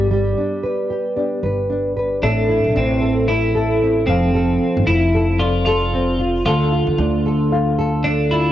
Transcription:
Already playing: G1 B3 G4 D5
0.11 G3
0.38 D4
0.63 B4
0.90 G4
1.16 B3 D4 G4 D5
1.43 G1 B4
1.70 D4
1.97 B4
2.22 A1 A2 C4 D4 A4 E5
2.49 E4
2.64 B1
2.76 A1 C4
3.01 A4
3.27 C4 E4 A4 E5
3.55 A4
3.82 C4
4.07 F1 F3 C4 A4 F5
4.34 F3 A4
4.77 G1
4.87 F1 C4 E4
5.15 A4
5.39 C4 F4 A4 D5
5.66 F4 A4
5.94 C4
6.19 F4
6.45 D2 D3 D4 F4 A4 F5
6.72 F4
6.87 E2
6.98 D2 D4
7.26 A4
7.50 D4 F4 A4 F5
7.79 A4
8.04 D4
8.31 E4 F4

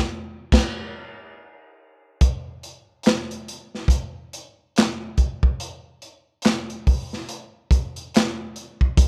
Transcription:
0.52 kick, snare, crash
2.21 kick, closed hi-hat
2.63 closed hi-hat
3.03 snare, clap, closed hi-hat
3.31 closed hi-hat
3.48 closed hi-hat
3.75 snare
3.88 kick, closed hi-hat
4.33 closed hi-hat
4.76 snare, clap, closed hi-hat
5.18 kick, closed hi-hat
5.43 kick
5.60 closed hi-hat
6.02 closed hi-hat
6.42 snare, clap, closed hi-hat
6.70 closed hi-hat
6.87 kick, open hi-hat
7.13 snare
7.29 closed hi-hat
7.71 kick, closed hi-hat
7.96 closed hi-hat
8.14 snare, clap, closed hi-hat
8.56 closed hi-hat
8.81 kick
8.97 kick, closed hi-hat

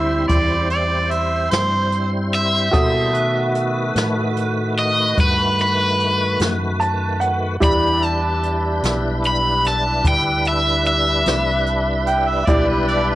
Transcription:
Already playing: D2 G3 C4 E4 C5 D5 E5 B5
0.28 E2 D5, kick, closed hi-hat
0.70 D5, closed hi-hat
1.11 E5, closed hi-hat
1.51 G2 C5, snare, closed hi-hat
1.92 closed hi-hat
2.33 E5, closed hi-hat
2.71 B2 G3 A#3 E4 F#4 A4 C5 D#6, kick, closed hi-hat
3.13 D#3 A3 F#4 B4, closed hi-hat
3.55 closed hi-hat
3.95 A2, snare, closed hi-hat
4.36 closed hi-hat
4.77 D#5, closed hi-hat
5.18 G2 B4, kick, closed hi-hat
5.59 B4, closed hi-hat
6.00 closed hi-hat
6.39 F#2, snare, closed hi-hat
6.80 A5, closed hi-hat
7.20 F#5, closed hi-hat
7.60 E2 G3 D4 E4 G4 B4 D5 B5, kick, closed hi-hat
8.03 A5, closed hi-hat
8.43 closed hi-hat
8.83 B1, snare, closed hi-hat
9.24 B5, closed hi-hat
9.64 A5, snare, closed hi-hat
10.04 D2 G5, kick, closed hi-hat
10.45 E5, closed hi-hat
10.85 E5, closed hi-hat
11.26 C2, snare, closed hi-hat
11.66 closed hi-hat
12.07 G5, closed hi-hat
12.28 E5
12.47 B1 G3 D4 E4 G4 B4 D5, kick, closed hi-hat
12.68 B4
12.87 D5, closed hi-hat
13.09 B4

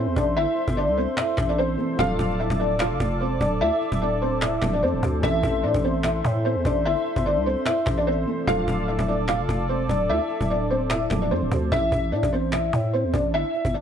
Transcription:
Already playing: E3 A3 C4 A4 C5 E5 C6
0.07 E2
0.16 A1 D4 D5, cajon bass
0.37 G1 E4 E5, cajon slap
0.48 cajon slap
0.57 cajon slap
0.68 G1, cajon bass
0.77 D4 D5, cajon slap
0.88 C2, cajon slap
0.97 C4 C5
1.08 cajon slap
1.17 E4 E5, cajon slap
1.29 cajon slap
1.37 A1, cajon bass, cajon slap
1.49 D4 D5, cajon slap
1.58 C4 C5, cajon slap
1.77 E3 A3 C4 A4, cajon slap
1.95 D1 F3 A3 D5 F5 A5 D6, cajon bass
1.99 D4 F4 A4
2.10 cajon slap
2.19 D1, cajon bass
2.39 E4 E5, cajon slap
2.50 D1, cajon bass
2.60 D4 D5
2.71 cajon slap
2.79 F4 F5, cajon slap
2.91 F1
3.00 F1, cajon bass
3.11 cajon slap
3.21 E1 C4 C5, cajon slap
3.41 D1 D4 D5, cajon bass
3.61 D2 E4 E5, cajon slap
3.72 cajon slap
3.81 cajon slap
3.92 D1, cajon bass
4.02 D4 D5
4.12 cajon slap
4.22 C4 C5
4.33 cajon slap
4.41 E4 E5, cajon slap
4.61 D1 F3 A3 D4 A4, cajon bass, cajon slap
4.73 D4 D5, cajon slap
4.83 F2 C4 C5, cajon slap
4.93 D1
5.03 D2, cajon bass
5.20 A1 E3 A3 C5 E5 C6, cajon bass
5.24 C4 E4 A4
5.34 cajon slap
5.43 A1, cajon bass
5.54 cajon slap
5.63 A2 D4 D5, cajon slap
5.74 A1, cajon bass
5.84 C4 C5, cajon slap
5.95 cajon slap
6.03 E4 E5, cajon slap
6.15 cajon slap
6.25 A2, cajon bass
6.35 cajon slap
6.45 C4 C5, cajon slap
6.56 E2
6.65 A1 D4 D5, cajon bass
6.85 G1 E4 E5, cajon slap
6.96 cajon slap
7.05 cajon slap
7.16 G1, cajon bass
7.26 D4 D5, cajon slap
7.37 C2, cajon slap
7.46 C4 C5
7.57 cajon slap
7.66 E4 E5, cajon slap
7.77 cajon slap
7.86 A1, cajon bass, cajon slap
7.97 D4 D5, cajon slap
8.07 C4 C5, cajon slap
8.25 E3 A3 C4 A4, cajon slap
8.44 D1 F3 A3 A4 D5 F5 A5 D6, cajon bass
8.48 D4 F4 A4
8.58 cajon slap
8.68 D1, cajon bass
8.79 cajon slap
8.88 E4 E5, cajon slap
8.99 D1, cajon bass
9.08 D4 D5
9.19 cajon slap
9.28 F4 F5, cajon slap
9.39 F1
9.49 F1, cajon bass
9.60 cajon slap
9.69 E1 C4 C5, cajon slap
9.89 D1 D4 D5, cajon bass
10.09 D2 E4 E5, cajon slap
10.21 cajon slap
10.30 cajon slap
10.41 D1, cajon bass
10.50 D4 D5
10.61 cajon slap
10.70 C4 C5
10.81 cajon slap
10.90 E4 E5, cajon slap
11.01 cajon slap
11.10 D1 F3 A3 D4 A4, cajon bass, cajon slap
11.22 D4 D5, cajon slap
11.31 F2 C4 C5, cajon slap
11.42 D1
11.52 D2, cajon bass
11.72 A1 E4 E5, cajon bass
11.83 cajon slap
11.92 A1, cajon bass
12.03 cajon slap
12.12 A2 D4 D5, cajon slap
12.23 A1, cajon bass
12.33 C4 C5
12.44 cajon slap
12.52 E4 E5, cajon slap
12.64 cajon slap
12.73 A2, cajon bass
12.84 cajon slap
12.93 C4 C5, cajon slap
13.04 E2
13.14 A1 D4 D5, cajon bass
13.34 G1 E4 E5, cajon slap
13.45 cajon slap
13.54 cajon slap
13.65 G1, cajon bass
13.74 D4 D5, cajon slap

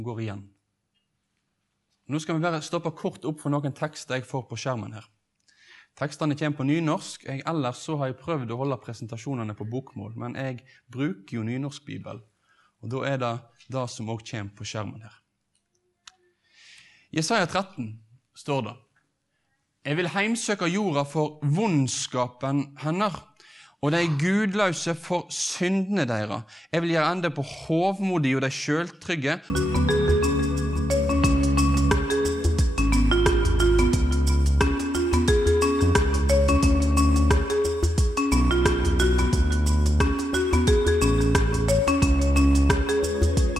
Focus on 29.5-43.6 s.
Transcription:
Already playing: D2 D3 F#3 A3 B4 D6
29.55 F#4, djembe tone, shaker
29.75 B3, djembe slap, djembe bass, shaker
29.89 G#4, shaker
30.08 G#4, djembe bass, shaker
30.23 C#4, djembe tone, shaker
30.43 shaker
30.57 shaker
30.75 djembe tone, shaker
30.90 C#5, shaker
31.09 C#4, djembe tone, shaker
31.24 C#2 C#4, kick, open hi-hat, shaker
31.43 open hi-hat, shaker
31.57 C#4, djembe slap, shaker
31.77 open hi-hat, djembe slap, shaker
31.91 kick, cross-stick, open hi-hat, shaker
32.10 G#4, open hi-hat, djembe slap, shaker
32.25 djembe tone, shaker
32.44 open hi-hat, djembe slap, djembe bass, shaker
32.58 kick, open hi-hat, shaker
32.78 G#1 C#4, open hi-hat, shaker
32.92 B3, shaker
33.11 F4, shaker
33.26 kick, cross-stick, open hi-hat, shaker
33.45 open hi-hat, djembe bass, shaker
33.60 F4, djembe slap, shaker
33.79 B3, open hi-hat, djembe tone, shaker
33.93 C#2, kick, open hi-hat, shaker
34.12 open hi-hat, shaker
34.27 djembe slap, shaker
34.46 open hi-hat, djembe slap, shaker
34.61 C#4, kick, cross-stick, open hi-hat, shaker
34.79 open hi-hat, djembe slap, shaker
34.95 F4, djembe tone, shaker
35.13 B3, open hi-hat, djembe slap, djembe bass, shaker
35.28 G#4, kick, open hi-hat, shaker
35.46 G#4, open hi-hat, djembe bass, shaker
35.61 C#4, djembe tone, shaker
35.80 F2, cross-stick, shaker
35.95 C#2, kick, cross-stick, open hi-hat, shaker
36.14 open hi-hat, djembe tone, shaker
36.29 C#5, shaker
36.48 C#4, open hi-hat, djembe tone, shaker
36.63 D2 C#4, kick, open hi-hat, shaker
36.82 open hi-hat, shaker
36.97 C#4, djembe slap, shaker
37.16 open hi-hat, djembe slap, shaker
37.30 kick, cross-stick, open hi-hat, shaker
37.50 G#4, open hi-hat, djembe slap, shaker
37.65 djembe tone, shaker
37.83 open hi-hat, djembe slap, djembe bass, shaker
37.98 kick, open hi-hat, shaker
38.17 C#4, open hi-hat, shaker
38.32 B1 B3, shaker
38.51 F4, shaker
38.65 kick, cross-stick, open hi-hat, shaker
38.84 open hi-hat, djembe bass, shaker
39.00 F#4, djembe slap, shaker
39.18 B3, open hi-hat, djembe tone, shaker
39.33 D2, kick, open hi-hat, shaker
39.52 open hi-hat, shaker
39.66 djembe slap, shaker
39.86 open hi-hat, djembe slap, shaker
40.00 C#4, kick, cross-stick, open hi-hat, shaker
40.19 open hi-hat, djembe slap, shaker
40.33 F#4, djembe tone, shaker
40.53 B3, open hi-hat, djembe slap, djembe bass, shaker
40.67 G#4, kick, open hi-hat, shaker
40.86 G#4, open hi-hat, djembe tone, djembe bass, shaker
41.01 A1 C#4, djembe tone, shaker
41.20 cross-stick, shaker
41.35 kick, cross-stick, open hi-hat, shaker
41.53 open hi-hat, djembe tone, shaker
41.68 C#5, shaker
41.87 C#4, open hi-hat, djembe tone, shaker
42.02 C#2 G#3 C#4 F4 B4 C#5, kick, open hi-hat, shaker
42.21 open hi-hat, shaker
42.36 C#4, djembe slap, shaker
42.55 open hi-hat, djembe slap, shaker
42.70 kick, cross-stick, open hi-hat, shaker
42.89 G#4, open hi-hat, djembe slap, shaker
43.03 djembe tone, shaker
43.22 open hi-hat, djembe slap, djembe bass, shaker
43.37 kick, open hi-hat, shaker
43.56 G#1 C#4, open hi-hat, shaker

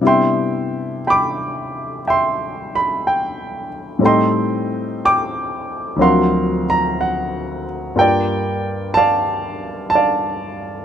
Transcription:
0.01 C3 G3 B3 D4 E4
0.07 E5 G5 C6
1.07 G5 B5 D6
2.07 E5 G5 C6
2.75 B5
3.07 G5
3.99 A2 G3 C4 D#4
4.03 A4 D#5 G5 C6
5.05 G5 D6
5.96 D2 D3 F#3 C4
6.00 F3 A#4 F5 F#5 C6
6.70 A#5
7.01 F#5
7.96 G2 G3 A#3 F4 A#4 G5
8.01 D5
8.94 D5 F5 A5
9.90 A5
9.95 D5 F5

